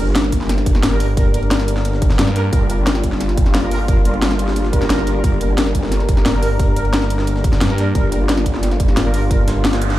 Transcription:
Already playing: wobble bass G1, analog synth pad G3 A#3 D4 A#4
0.15 snare, closed hi-hat, ride
0.24 snare
0.32 wobble bass G1, kick, closed hi-hat, ride
0.41 snare
0.49 snare, closed hi-hat, ride
0.58 snare, ride
0.66 kick, closed hi-hat, ride
0.75 snare
0.83 fm bass G1, snare, closed hi-hat, ride
0.92 brass ensemble G3 D4 A#4
1.00 brass ensemble G3 D4 A#4, closed hi-hat, open hi-hat
1.17 brass ensemble G3 D4 A#4, kick, closed hi-hat, ride
1.34 brass ensemble G3 D4 A#4, closed hi-hat, ride
1.43 ride
1.51 snare, closed hi-hat, ride
1.59 snare
1.68 closed hi-hat, ride
1.76 snare
1.85 closed hi-hat, ride
1.93 snare
2.02 kick, closed hi-hat, ride
2.10 snare
2.19 fm bass G2, snare, closed hi-hat, ride
2.27 snare
2.36 brass ensemble G3 D4 A#4, snare, closed hi-hat, ride
2.53 wobble bass G1, brass ensemble G3 D4 A#4, analog synth pad F4, kick, closed hi-hat, ride
2.70 brass ensemble G3 D4 A#4, closed hi-hat, ride
2.87 snare, closed hi-hat, ride
2.95 snare
3.04 wobble bass G1, kick, closed hi-hat, ride
3.12 snare
3.21 snare, closed hi-hat, ride
3.29 snare, ride
3.37 kick, closed hi-hat, ride
3.46 snare
3.54 wobble bass G1, snare, closed hi-hat, ride
3.63 brass ensemble G3 D4 A#4
3.71 brass ensemble G3 D4 A#4, closed hi-hat, open hi-hat
3.88 brass ensemble G3 D4 A#4, kick, closed hi-hat, ride
4.05 brass ensemble G3 D4 A#4, closed hi-hat, ride
4.14 ride
4.22 snare, closed hi-hat, ride
4.31 snare
4.39 closed hi-hat, ride
4.48 snare
4.56 closed hi-hat, ride
4.65 snare
4.73 brass ensemble G3 D4 A#4, kick, closed hi-hat, ride
4.82 snare
4.90 wobble bass G1, snare, closed hi-hat, ride
4.99 snare
5.07 snare, closed hi-hat, ride
5.24 wobble bass G1, brass ensemble G3 D4 A#4, analog synth pad A#4, kick, closed hi-hat, ride
5.41 brass ensemble G3 D4 A#4, closed hi-hat, ride
5.58 snare, closed hi-hat, ride
5.66 snare
5.75 wobble bass G1, kick, closed hi-hat, ride
5.83 snare
5.92 snare, closed hi-hat, ride
6.00 snare, ride
6.09 kick, closed hi-hat, ride
6.17 snare
6.26 fm bass G1, snare, closed hi-hat, ride
6.34 brass ensemble G3 D4 A#4
6.43 brass ensemble G3 D4 A#4, closed hi-hat, open hi-hat
6.59 brass ensemble G3 D4 A#4, kick, closed hi-hat, ride
6.76 brass ensemble G3 D4 A#4, closed hi-hat, ride
6.85 ride
6.93 snare, closed hi-hat, ride
7.02 snare
7.10 closed hi-hat, ride
7.19 snare
7.27 closed hi-hat, ride
7.36 snare
7.44 kick, closed hi-hat, ride
7.53 snare
7.61 fm bass G2, snare, closed hi-hat, ride
7.70 brass ensemble G3 D4 A#4, snare
7.78 brass ensemble G3 D4 A#4, snare, closed hi-hat, ride
7.95 wobble bass G1, brass ensemble G3 D4 A#4, analog synth pad F4, kick, closed hi-hat, ride
8.12 brass ensemble G3 D4 A#4, closed hi-hat, ride
8.29 snare, closed hi-hat, ride
8.37 snare
8.46 wobble bass G1, kick, closed hi-hat, ride
8.54 snare
8.63 snare, closed hi-hat, ride
8.71 snare, ride
8.80 kick, closed hi-hat, ride
8.88 snare
8.97 fm bass G1, snare, closed hi-hat, ride
9.05 brass ensemble G3 D4 A#4
9.14 brass ensemble G3 D4 A#4, closed hi-hat, open hi-hat
9.31 brass ensemble G3 D4 A#4, kick, closed hi-hat, ride, noise sweep
9.48 snare, closed hi-hat, ride
9.65 snare, closed hi-hat, ride
9.73 snare, ride
9.82 closed hi-hat
9.90 snare, ride

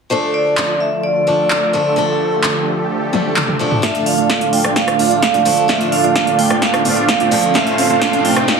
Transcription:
0.10 supersaw synth D3 F3 A3 F4 A4, steel-string acoustic guitar F3 A3 D4 A4, vibraphone C5
0.34 vibraphone D5
0.57 clap
0.80 vibraphone E5
1.03 vibraphone D5
1.27 steel-string acoustic guitar F3 A3 D4 A4
1.50 vibraphone D5, clap
1.73 steel-string acoustic guitar F3 A3 D4 A4
1.96 steel-string acoustic guitar F3 A3 D4 A4, supersaw synth G4, vibraphone A4
2.44 clap
3.13 steel-string acoustic guitar F3 A3 D4 A4, high tom
3.36 clap, mid tom
3.48 mid tom
3.59 steel-string acoustic guitar F3 A3 D4 A4
3.71 mid tom
3.82 supersaw synth D3 F3 A3 D4 F4 A4 D5 F5, steel-string acoustic guitar F3 A3 A4, vibraphone E5, kick, snare, closed hi-hat, riser
3.95 closed hi-hat
4.06 vibraphone F5, open hi-hat
4.18 supersaw synth A3 D4 F4 D5 F5, closed hi-hat
4.30 kick, snare, closed hi-hat
4.41 closed hi-hat
4.53 vibraphone G5, open hi-hat
4.64 supersaw synth A3 D4 F4 D5 G5, cross-stick, closed hi-hat
4.76 vibraphone F5, kick, snare, closed hi-hat
4.88 cross-stick, closed hi-hat
4.99 steel-string acoustic guitar F3 A3 D4 A4, supersaw synth A3 D4 F4 D5 F5, open hi-hat
5.11 closed hi-hat
5.22 vibraphone F5, kick, snare, closed hi-hat
5.34 supersaw synth A3 D4 F4 D5 G5, closed hi-hat
5.45 steel-string acoustic guitar F3 A3 D4 A4, open hi-hat
5.57 closed hi-hat
5.68 steel-string acoustic guitar F3 A3 A4, supersaw synth A3 D4 F4 D5 F5, vibraphone E5, kick, snare, closed hi-hat
5.81 closed hi-hat
5.92 vibraphone F5, open hi-hat
6.04 supersaw synth A3 D4 F4 D5 F5, closed hi-hat
6.16 kick, snare, closed hi-hat
6.27 closed hi-hat
6.39 vibraphone G5, open hi-hat
6.50 supersaw synth A3 D4 F4 D5 G5, cross-stick, closed hi-hat
6.62 vibraphone F5, kick, snare, closed hi-hat
6.74 cross-stick, closed hi-hat
6.85 steel-string acoustic guitar F3 A3 D4 A4, supersaw synth A3 D4 F4 D5 F5, open hi-hat
6.97 closed hi-hat
7.08 vibraphone F5, kick, snare, closed hi-hat
7.20 supersaw synth A3 D4 F4 D5 G5, closed hi-hat
7.31 steel-string acoustic guitar F3 A3 D4 A4, open hi-hat
7.43 closed hi-hat
7.54 supersaw synth C3 A3 C4 F4 A4 C5 F5, steel-string acoustic guitar F3 A3 C4 A4, vibraphone E5, kick, snare, closed hi-hat
7.67 closed hi-hat
7.78 vibraphone F5, open hi-hat
7.90 supersaw synth A3 C4 F4 C5 F5, closed hi-hat
8.02 kick, snare, closed hi-hat
8.13 closed hi-hat
8.25 vibraphone G5, open hi-hat
8.36 supersaw synth A3 C4 F4 C5 G5, cross-stick, closed hi-hat
8.48 vibraphone F5, kick, snare, closed hi-hat

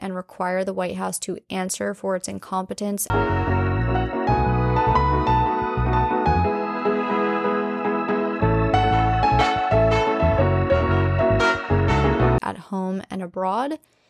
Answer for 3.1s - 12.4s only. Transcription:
Already playing: fingered electric bass G#1, horn section F#3 E4 A#4, tonewheel organ C#5 F#5 A#5 E6, grand piano F#5
3.13 upright piano A#3 C#4 E4 G#4
3.29 fingered electric bass F#1
3.47 fingered electric bass F#1, upright piano A#3 C#4 E4 F#4
3.79 fingered electric bass A#1
3.88 upright piano A#3 C#4 E4 F#4
3.95 grand piano F#5
4.13 upright piano A#3 C#4 E4 F#4
4.27 fingered electric bass B1, horn section F#3 D#4 B4, upright piano A3 B3 D#4 F#4, tonewheel organ A4 B4 F#5 D#6, grand piano G#5
4.37 fingered electric bass C2
4.46 fingered electric bass B1
4.76 grand piano A5
4.86 fingered electric bass B1, upright piano A3 B3 D#4 A4
4.95 fingered electric bass C#2, grand piano B5
5.12 upright piano A3 B3 D#4 F#4
5.27 fingered electric bass B1, grand piano A5
5.45 upright piano A3 B3 D#4 F#4
5.61 muted fingered electric bass stroke
5.77 fingered electric bass B1
5.86 upright piano A3 B3 D#4 F#4
5.93 grand piano A5
6.10 upright piano A3 B3 D#4 F#4
6.26 fingered electric bass D#2, grand piano G#5
6.35 fingered electric bass F2
6.44 horn section E3 B3 G#4, upright piano G#3 B3 E4 G#4, tonewheel organ E5 G#5 E6
6.85 upright piano G#3 B3 E4 G#4
7.10 upright piano G#3 B3 E4 B4
7.44 upright piano G#3 B3 E4 B4
7.84 upright piano G#3 B3 E4 G#4
8.08 upright piano G#3 B3 E4 G#4
8.41 fingered electric bass A1, upright piano A3 C#4 E4 A4, tonewheel organ C#5 E5 A5 E6
8.73 fingered electric bass G#1, horn section E3 C#4 A4, grand piano F#5
8.83 upright piano A3 C#4 E4 A4
8.91 fingered electric bass A1, horn section E3 C#4 A4
9.23 upright piano A3 C#4 E4 A4, grand piano G#5
9.31 fingered electric bass B1
9.39 horn section E3 C#4 A4, grand piano F#5
9.56 muted fingered electric bass stroke
9.71 fingered electric bass A1, upright piano A3 C#4 E4 A4, grand piano E5
9.90 horn section E3 C#4 A4
10.07 upright piano A3 C#4 E4 A4
10.20 fingered electric bass E2, grand piano E5
10.30 fingered electric bass G1
10.38 fingered electric bass F#1, upright piano A#3 C#4 E4 F#4, grand piano C#5, tonewheel organ F#5 A#5
10.70 fingered electric bass E1, horn section F#3 E4 A#4, grand piano C#5
10.80 upright piano A#3 C#4 E4 F#4
10.88 fingered electric bass F#1, horn section F#3 E4 A#4
11.19 upright piano A#3 C#4 E4 F#4, grand piano E5
11.30 fingered electric bass G#1
11.39 horn section F#3 E4 A#4
11.54 muted fingered electric bass stroke
11.70 fingered electric bass F#1, upright piano A#3 C#4 E4 G#4
11.87 fingered electric bass C#2, horn section F#3 D#4 A4
12.04 upright piano A#3 C#4 E4 G#4
12.19 fingered electric bass B1, upright piano A3 B3 D4 F#4, tonewheel organ B4 A5 D#6
12.26 upright piano D#4

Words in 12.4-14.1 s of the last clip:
at home and abroad,